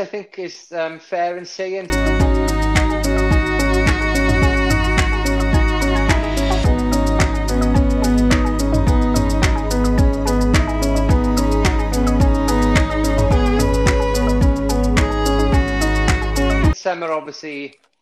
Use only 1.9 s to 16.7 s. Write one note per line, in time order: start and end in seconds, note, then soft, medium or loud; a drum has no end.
1.90 6.62 G#1 medium
1.90 2.17 C#4 medium
1.90 2.22 F#4 loud
1.90 6.61 F#4 medium
1.90 11.05 D#5 medium
1.90 6.61 A#5 medium
1.90 shaker medium
2.06 2.12 D#4 medium
2.06 shaker soft
2.20 2.44 C#4 loud
2.20 3.06 D#4 loud
2.20 2.29 G#4 loud
2.20 kick loud
2.20 shaker soft
2.34 shaker soft
2.48 2.97 D#4 medium
2.48 2.51 D#5 medium
2.48 shaker medium
2.62 shaker soft
2.75 2.81 F#4 loud
2.75 kick medium
2.75 clap medium
2.75 shaker soft
2.89 2.95 G#4 medium
2.89 shaker soft
3.04 3.28 C#4 medium
3.04 6.12 F#4 loud
3.04 shaker medium
3.16 3.22 D#5 medium
3.16 shaker soft
3.31 3.56 D#4 loud
3.31 3.35 G#5 medium
3.31 kick loud
3.31 shaker soft
3.46 shaker soft
3.59 3.83 C#4 medium
3.59 3.68 G#4 medium
3.59 shaker medium
3.74 shaker soft
3.86 4.11 D#4 medium
3.86 3.93 G#4 medium
3.86 kick loud
3.86 clap medium
3.86 shaker soft
4.01 4.06 G#4 medium
4.01 shaker soft
4.14 4.39 C#4 medium
4.14 shaker medium
4.28 4.34 D#4 medium
4.28 mid tom medium
4.28 shaker soft
4.42 4.66 C#4 loud
4.42 4.51 G#4 loud
4.42 kick medium
4.42 shaker soft
4.57 shaker soft
4.70 5.19 D#4 medium
4.70 4.74 D#5 medium
4.70 mid tom medium
4.70 shaker medium
4.84 shaker soft
4.97 5.04 F#4 loud
4.97 kick loud
4.97 clap medium
4.97 shaker soft
5.12 5.18 G#4 medium
5.12 shaker soft
5.25 5.49 C#4 medium
5.25 shaker medium
5.40 5.45 D#5 medium
5.40 shaker soft
5.53 5.78 D#4 medium
5.53 5.57 G#5 medium
5.53 kick loud
5.53 reverse cymbal medium
5.53 shaker soft
5.68 shaker soft
5.81 6.06 C#4 medium
5.81 5.90 A#4 medium
5.81 shaker medium
5.95 6.01 G#5 medium
5.95 shaker soft
6.09 6.33 D#4 medium
6.09 6.64 E4 loud
6.09 6.15 G#4 medium
6.09 kick loud
6.09 clap medium
6.09 shaker soft
6.23 6.26 G#4 medium
6.23 shaker soft
6.37 6.61 C#4 medium
6.37 shaker medium
6.50 6.54 F#4 medium
6.50 shaker soft
6.64 15.51 G#1 medium
6.64 6.89 B3 medium
6.64 7.51 D#4 loud
6.64 6.73 G#4 loud
6.64 15.49 G#4 medium
6.64 15.49 B5 medium
6.64 kick loud
6.64 shaker soft
6.79 shaker soft
6.92 7.41 C#4 medium
6.92 6.95 D#5 medium
6.92 shaker medium
7.07 shaker soft
7.19 7.25 F#4 loud
7.19 kick medium
7.19 clap loud
7.19 shaker soft
7.33 7.39 G#4 medium
7.33 shaker soft
7.48 7.73 B3 medium
7.48 7.78 C#4 medium
7.48 shaker medium
7.61 7.67 D#5 medium
7.61 shaker soft
7.74 8.61 B3 loud
7.74 8.00 C#4 loud
7.74 7.78 G#5 medium
7.74 kick loud
7.74 shaker soft
7.90 shaker soft
8.02 8.28 B3 medium
8.02 8.11 G#4 medium
8.02 shaker medium
8.18 shaker soft
8.30 8.56 D#4 medium
8.30 8.39 C#5 medium
8.30 kick loud
8.30 clap medium
8.30 shaker soft
8.45 8.51 G#4 medium
8.45 shaker soft
8.59 8.84 C#4 medium
8.59 10.26 D#4 loud
8.59 shaker medium
8.72 8.78 D#4 medium
8.72 mid tom medium
8.72 shaker soft
8.87 9.11 B3 loud
8.87 8.95 G#4 loud
8.87 kick loud
8.87 shaker soft
9.02 shaker soft
9.14 9.64 C#4 medium
9.14 9.18 D#5 medium
9.14 mid tom medium
9.14 shaker medium
9.30 shaker soft
9.42 9.48 F#4 loud
9.42 kick loud
9.42 clap loud
9.42 shaker soft
9.55 9.61 G#4 medium
9.55 shaker soft
9.71 9.95 B3 medium
9.71 shaker medium
9.84 9.90 D#5 medium
9.84 shaker soft
9.98 10.23 C#4 medium
9.98 10.01 G#5 medium
9.98 kick loud
9.98 shaker soft
10.13 shaker soft
10.25 10.50 B3 medium
10.25 10.34 G#4 medium
10.25 shaker medium
10.41 shaker soft
10.54 10.78 D#4 medium
10.54 11.11 E4 medium
10.54 10.62 C#5 medium
10.54 kick loud
10.54 clap loud
10.54 shaker soft
10.67 10.73 G#4 medium
10.67 shaker soft
10.82 11.06 C#4 medium
10.82 shaker medium
10.95 11.01 D#4 medium
10.95 shaker soft
11.09 11.33 B3 medium
11.09 11.95 D#4 medium
11.09 11.17 G#4 loud
11.09 15.50 C#5 medium
11.09 kick loud
11.09 shaker soft
11.24 shaker soft
11.37 11.86 C#4 medium
11.37 11.40 D#5 medium
11.37 shaker medium
11.52 shaker soft
11.65 11.70 F#4 loud
11.65 kick loud
11.65 clap loud
11.65 shaker soft
11.79 11.84 G#4 medium
11.79 shaker soft
11.92 12.16 B3 medium
11.92 12.22 C#4 medium
11.92 shaker medium
12.07 12.12 D#5 medium
12.07 shaker soft
12.20 12.44 C#4 loud
12.20 13.31 D#4 loud
12.20 12.24 G#5 medium
12.20 kick loud
12.20 shaker soft
12.34 shaker soft
12.48 12.72 B3 medium
12.48 12.56 G#4 medium
12.48 shaker medium
12.62 shaker soft
12.75 13.00 D#4 medium
12.75 12.84 C#5 medium
12.75 kick loud
12.75 clap medium
12.75 shaker soft
12.90 12.95 G#4 medium
12.90 shaker soft
13.04 13.28 C#4 medium
13.04 shaker medium
13.18 13.23 D#4 medium
13.18 mid tom medium
13.18 shaker soft
13.31 13.56 B3 loud
13.31 13.40 G#4 loud
13.31 13.61 G#4 loud
13.31 kick loud
13.31 shaker soft
13.46 shaker soft
13.58 14.07 C#4 medium
13.58 14.70 B4 loud
13.58 13.62 D#5 medium
13.58 mid tom medium
13.58 shaker medium
13.74 shaker soft
13.86 13.92 F#4 loud
13.86 kick loud
13.86 clap loud
13.86 shaker soft
14.00 14.06 G#4 medium
14.00 shaker soft
14.14 14.38 B3 medium
14.14 shaker medium
14.27 14.33 D#5 medium
14.27 shaker soft
14.41 14.66 C#4 loud
14.41 14.45 G#5 medium
14.41 kick loud
14.41 shaker soft
14.56 shaker soft
14.69 14.94 B3 medium
14.69 14.78 G#4 medium
14.69 shaker medium
14.84 shaker soft
14.97 15.22 D#4 medium
14.97 15.54 G#4 loud
14.97 15.06 C#5 medium
14.97 kick loud
14.97 clap medium
14.97 shaker soft
15.10 15.17 G#4 medium
15.10 shaker soft
15.26 15.50 C#4 medium
15.26 shaker medium
15.39 15.45 D#4 medium
15.39 shaker soft
15.52 16.73 G#1 medium
15.52 15.78 C#4 medium
15.52 16.73 F#4 medium
15.52 16.35 F#4 loud
15.52 15.61 G#4 loud
15.52 16.73 D#5 medium
15.52 16.73 A#5 medium
15.52 kick loud
15.52 shaker soft
15.68 shaker soft
15.81 16.30 D#4 medium
15.81 15.85 D#5 medium
15.81 shaker medium
15.95 shaker soft
16.08 16.14 F#4 loud
16.08 kick loud
16.08 clap medium
16.08 shaker soft
16.21 16.28 G#4 medium
16.21 shaker soft
16.35 16.61 C#4 medium
16.35 16.66 F#4 loud
16.35 16.42 G#4 medium
16.35 shaker medium
16.50 16.56 D#5 medium
16.50 shaker soft
16.64 16.73 D#4 loud
16.64 16.67 G#5 medium
16.64 kick loud
16.64 shaker soft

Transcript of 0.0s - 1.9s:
I think is um, fair in saying.